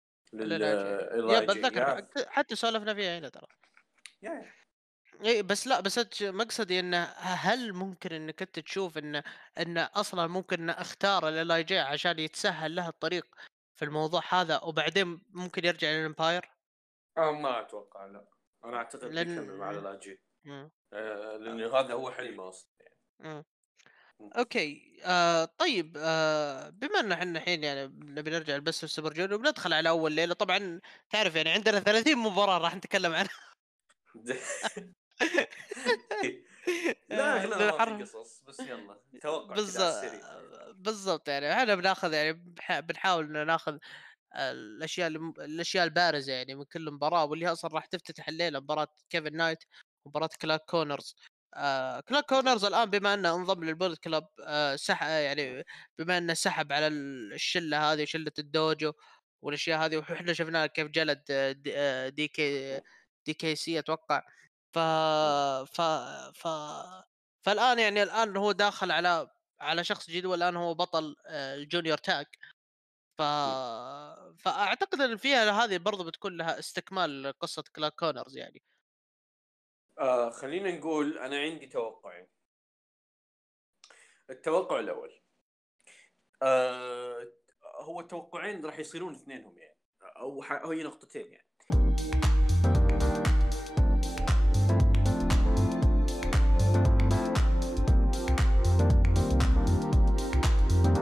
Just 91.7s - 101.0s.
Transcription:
Already playing: D#4 A#4 G5
91.72 F1 D#3 G3 A#3 C4, kick, closed hi-hat
91.98 open hi-hat
92.13 C2, finger snap, closed hi-hat
92.24 kick, clap, closed hi-hat
92.38 F1
92.49 F2, open hi-hat
92.64 D#3 G3 A#3 C4, closed hi-hat
92.74 D#3 G3 A#3 D4, kick, closed hi-hat
92.90 A#1, finger snap
93.00 C2 D#3 G3 A#3 D4, open hi-hat
93.15 closed hi-hat
93.26 kick, clap, closed hi-hat
93.41 D#1, closed hi-hat
93.52 open hi-hat
93.66 closed hi-hat
93.77 G1 F3 A3 C4 D4 F4 A4, kick, closed hi-hat
94.03 open hi-hat
94.18 D1 C5, finger snap, closed hi-hat
94.29 kick, clap, closed hi-hat
94.43 G1 A5
94.54 G2, open hi-hat
94.69 F3 A3 C4 E4, closed hi-hat
94.80 kick, closed hi-hat
94.95 finger snap
95.05 F3 A3 C4 D4, open hi-hat
95.20 D1, closed hi-hat
95.31 kick, clap, closed hi-hat
95.46 F3 A3 C4 E4
95.57 G2, open hi-hat
95.72 closed hi-hat
95.82 G1 F3 A3 C4 D4, kick, closed hi-hat
96.08 open hi-hat
96.23 D1, finger snap, closed hi-hat
96.34 kick, clap, closed hi-hat
96.49 G1
96.59 G2, open hi-hat
96.74 F3 A3 C4 D4, closed hi-hat
96.85 F3 A3 C4 E4, kick, closed hi-hat
97.00 finger snap
97.10 F3 A3 C4 E4, open hi-hat
97.25 closed hi-hat
97.36 kick, clap, closed hi-hat
97.62 open hi-hat
97.77 G1, closed hi-hat
97.87 F1 D#3 G3 A#3 C4 F4 G4 A#4, kick, closed hi-hat
97.96 D#4
98.13 open hi-hat
98.28 C2, finger snap, closed hi-hat
98.39 kick, clap, closed hi-hat
98.54 F1 A#5
98.65 F2, open hi-hat
98.79 D#3 G3 A#3 D4, closed hi-hat
98.90 kick, closed hi-hat
99.05 finger snap
99.15 D#3 G3 A#3 C4, open hi-hat
99.31 C2, closed hi-hat
99.41 kick, clap, closed hi-hat
99.56 D#3 G3 A#3 D4
99.67 F2, open hi-hat
99.82 closed hi-hat
99.92 F1 D#3 G3 A#3 C4, kick, closed hi-hat
100.07 closed hi-hat
100.18 open hi-hat
100.33 C2, finger snap, closed hi-hat
100.44 kick, clap, closed hi-hat
100.59 F1, closed hi-hat
100.70 F2, open hi-hat
100.84 D#3 G3 A#3 C4, closed hi-hat
100.95 D#3 G3 A#3 D4, closed hi-hat

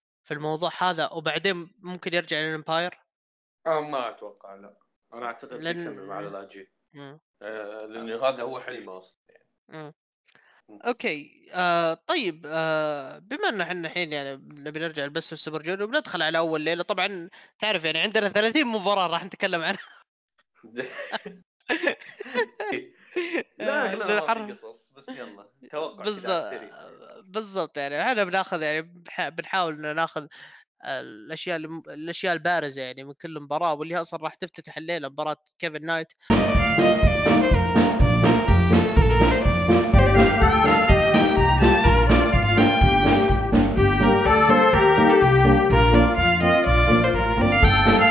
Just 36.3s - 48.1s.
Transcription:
36.30 G3 A#3 D4 D5, snare
36.37 D#5
36.47 D5
36.55 D2 F5, kick
36.78 G3 A#3 F4 D#5, snare
36.98 D#5
37.03 D#2, kick
37.07 D5
37.25 G3 A#3 D#4, snare
37.43 C5
37.51 F2 A#4, kick
37.74 G3 A#3 D4, snare
38.00 A#1 D5, kick
38.22 F3 A#3 D4 A#4, snare
38.48 F2 G4, kick
38.70 F3 A#3 D4 A4, snare
38.96 A#1 A#4, kick
39.02 A4
39.09 A#4, snare
39.19 F3 A#3 D4, snare
39.31 C5
39.43 F2 D5, kick
39.68 F3 A#3 F4, snare
39.93 G1 G4 D5, kick
39.99 C5
40.06 D5
40.15 G3 A#3 D4 F5, snare
40.40 D2 A4 G5, kick
40.64 G3 A#3 D4 F5, snare
40.89 D#2 G4 D#5, kick
41.13 G3 A#3 D#4 G5, snare
41.26 snare
41.37 C2 A#5, kick
41.60 G3 A#3 F4 A5, snare
41.84 A#1 F4 A#4, kick
42.09 F3 A#3 D4 D5, snare
42.33 G#1 F5, kick
42.45 F5
42.56 F3 A#3 D4 G5, snare
42.81 G1 G4, kick
43.04 G3 A#3 D4, snare
43.18 snare
43.29 A1, kick
43.52 G1 G3 A#3 D4, snare
43.77 G1 G4
44.00 G3 A#3 D4 A#4
44.24 D2 A4 D5
44.48 G3 A#3 D4 C5
44.73 D#2 G4 A#4
44.97 G3 A#3 D#4
45.10 A4
45.21 C2 G4
45.44 G3 A#3 D4
45.70 A#1 F4 A#4
45.92 F3 A#3 D4 D5
46.17 F2 F5
46.41 F3 A#3 C4 D#5
46.66 A#1 D5
46.87 A#1 F3 A#3 D4
47.04 C5
47.13 A1 A#4
47.36 G1 F3 A#3 C4
47.41 D5
47.52 F5
47.62 G1 A4 G5, kick
47.85 G3 A#3 D4, snare
48.02 F5

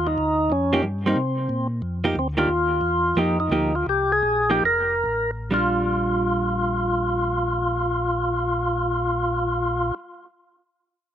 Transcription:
Already playing: D#2
0.07 D#4
0.18 D2
0.50 F2 C#4
0.73 F3 A#3 D#4 G4
0.83 G2
1.06 G3 A#3 C4 D#4
1.16 C3
1.49 A#2
1.82 F2
2.04 F3 A#3 D#4 G4
2.16 D2 C4
2.37 D#3 A#3 D4 F4 G4
2.48 D#2
2.81 E2
3.16 F2 F3 A#3 D#4 G4
3.40 D#4
3.50 D2 F3 A#3 D#4 G4
3.75 F4
3.86 C2 G4
4.12 G#4
4.23 A#1
4.50 F3 A#3 D#4 G4
4.63 F1 A#4
5.06 A1
5.51 A#1 G3 D4 F4

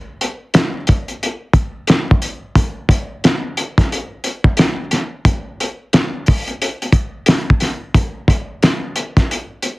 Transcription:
0.21 closed hi-hat
0.54 snare, closed hi-hat
0.87 kick, closed hi-hat
1.08 closed hi-hat
1.23 closed hi-hat
1.53 kick, closed hi-hat
1.87 snare, closed hi-hat
2.11 kick
2.22 closed hi-hat
2.55 kick, closed hi-hat
2.89 kick, closed hi-hat
3.24 snare, closed hi-hat
3.57 closed hi-hat
3.78 kick, snare, closed hi-hat
3.92 closed hi-hat
4.24 closed hi-hat
4.44 kick
4.57 snare, closed hi-hat
4.91 snare, closed hi-hat
5.25 kick, closed hi-hat
5.60 closed hi-hat
5.93 snare, closed hi-hat
6.26 kick, open hi-hat
6.48 closed hi-hat
6.62 closed hi-hat
6.82 closed hi-hat
6.92 kick, closed hi-hat
7.26 snare, closed hi-hat
7.50 kick
7.60 snare, closed hi-hat
7.94 kick, closed hi-hat
8.28 kick, closed hi-hat
8.63 snare, closed hi-hat
8.96 closed hi-hat
9.17 kick, snare, closed hi-hat
9.31 closed hi-hat
9.62 closed hi-hat

